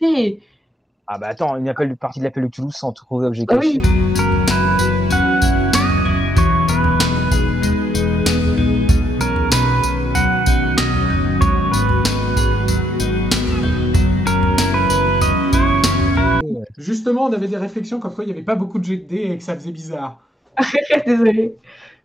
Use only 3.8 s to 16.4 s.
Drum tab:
TB |x-x-x-x-x-x-x---|x-x-x-x-x-x-x---|x-x-x-x-x-x-x---|x-x-x-x-x-x-x---|
SD |----o-------o---|----o-------o---|----o-------o---|----o-------o---|
FT |o--o----o----oo-|o--o----o----oo-|o--o----o----oo-|o--o----o----oo-|
BD |o---------o-----|o-----o---------|o---------o-----|o-----o---------|

TB |x-x-x-x-x-x-x---|
SD |----o-------o---|
FT |o--o----o----oo-|
BD |o---------o-----|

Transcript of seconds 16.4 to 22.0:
oui. Justement, on avait des réflexions comme quoi il n'y avait pas beaucoup de jet de dés et que ça faisait bizarre. Désolée.